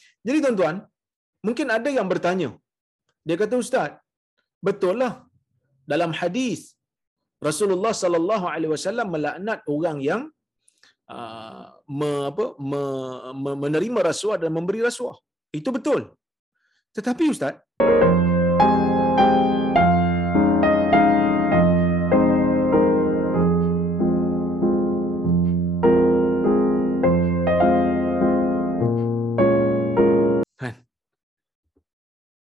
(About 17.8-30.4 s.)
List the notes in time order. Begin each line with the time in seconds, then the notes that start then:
Already playing: F2 A#3 D#4 G4 G#4 A#4 C5 C#5 D#5
17.87 A#4
18.01 F2 C5
18.60 G#3 C4 G4 G#5
19.18 G#3 C4 G4 G5
19.76 F2 F5
20.35 G#3 C#4 D#4
20.63 D#5
20.93 G#3 C#4 D#4 F5
21.52 F2 D#5
22.12 G#3 C4 D#4 C5
22.72 G#3 C4 D#4 A#4
23.34 F2 G#4
23.99 G#3 C4 F4
24.62 G#3 C4 F4
25.24 F2
25.83 G#3 C4 F4 A#4
26.44 G#3 C4 F4 G#4
27.03 F2 C5
27.47 D#5
27.60 G#3 C4 F4 F5
28.21 G#3 C4 F4
28.80 A#2
29.38 G#3 C#4 F4 C#5
29.97 G#3 C#4 F4 A#4